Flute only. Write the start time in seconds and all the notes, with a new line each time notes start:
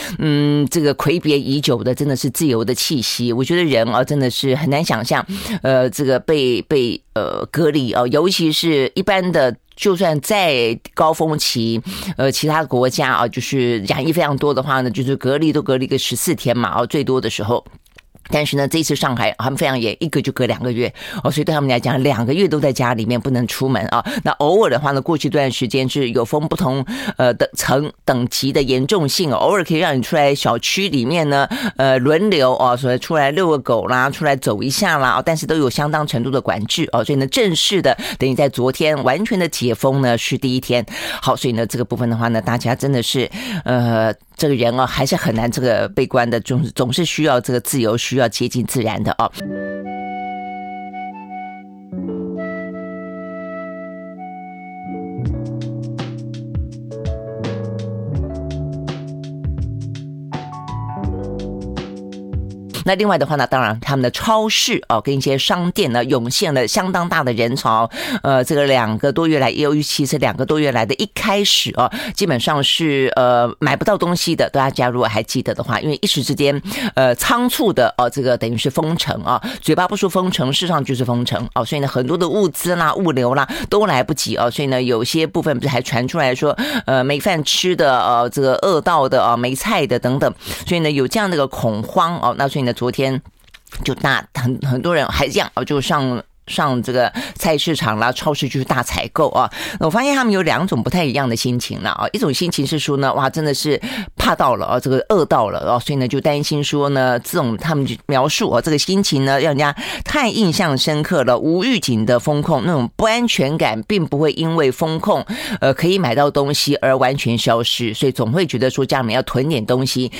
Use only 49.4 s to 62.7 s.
49.48 D5
49.84 F#5
50.92 F#5
51.13 A5
51.29 F#5
52.37 E5
52.73 E5
54.17 F#5